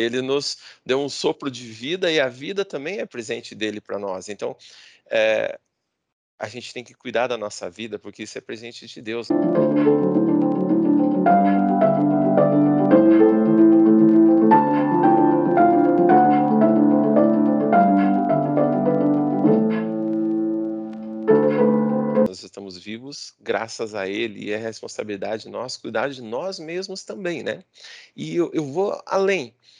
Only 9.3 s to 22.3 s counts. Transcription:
Already playing: D2 A2 F3 D4 D5 E5 F5
9.30 C4
9.43 F3
9.55 D2 C5
9.71 D4
9.85 C4 A4
10.01 F#3
10.15 A2
10.28 D4
10.41 C4
10.55 F#3
10.70 A2
10.85 D4
10.99 C4
11.14 F#3
11.26 G2 F5
11.40 D4
11.55 B3
11.70 G3
11.81 D3 E5
11.96 D4
12.11 B3
12.24 G3
12.37 D3 D5
12.52 D4
12.66 B3
12.79 G3
12.91 A2 C5
13.05 E4
13.19 C4 A4
13.32 A3
13.46 E3
13.58 E4
13.72 C4
13.86 A3
14.00 E3
14.13 E4
14.28 C4
14.41 A3
14.51 D2 A5
14.66 D4
14.78 C4
14.91 F3
15.03 A2 G5
15.17 D4
15.32 C4
15.46 F3
15.57 A2 F5
15.72 D4
15.85 C4
15.98 F3
16.09 D2 F#5
16.24 D4
16.37 C4
16.50 A3
16.61 A2 E5
16.76 D4
16.91 C4
17.04 A3
17.16 A2 D5
17.33 D4
17.47 C4
17.60 A3
17.73 G2 F5
17.87 D4
18.01 B3
18.15 G3
18.29 D3 E5
18.45 D4
18.57 B3 D5
18.72 G3
18.86 D3 B4
19.00 D4
19.17 B3
19.32 G3
19.44 A2 E3 A3 C4 A4
21.28 D2 A4
21.43 C5
21.58 A3 B4
21.89 C4
22.15 A3 C5

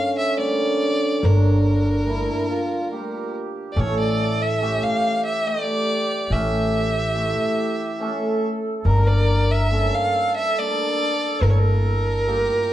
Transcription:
Already playing: D3 G3 C#4 F5
0.18 E5
0.37 D3 G3 A#3 D5
1.21 G1 G3 A#3 D4 A#4 C#5
2.06 G3 A#3 D4 E4
2.49 F4
2.91 G3 A#3 F4 G4
3.72 E3 A3 D5
3.76 A1 C#4 A4 C#5
3.99 D5
4.42 E5
4.61 E3 A3 C#4 G4
4.83 F5
5.25 E5
5.45 E3 A3 E4 D5
6.30 A1 E3 A3 C#4 E5
7.15 E3 A3 E4
8.00 E3 A3 C#4 A4
8.78 A4
8.85 G1 G3 A#3 D4 A#4
9.07 D5
9.51 E5
9.70 G3 A#3 C#4 A4
9.95 F5
10.36 E5
10.57 G3 A#3 D4 D5
11.41 G1 G3 A#3 E4 A#4
11.50 C#5
11.58 A#4
12.28 G3 A#3 F4 G4

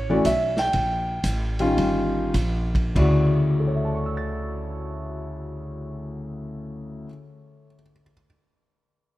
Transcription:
Already playing: A1 C#5
0.10 E3 A3 C#4 F#4 D5
0.25 B1 E5, kick, hi-hat pedal, ride
0.57 G5, snare
0.73 A#1, kick, ride
1.24 A1, kick, hi-hat pedal, ride
1.59 D#3 G3 C#4 F4, ride
1.77 G1, kick, ride
2.34 A#1, kick, hi-hat pedal, ride
2.75 kick, ride
2.95 D2 C#3 E4 F#4 D5, kick, crash
3.60 A4
3.67 C#5
3.75 E5
3.85 A5
3.95 C#6
4.06 E6
4.17 A6

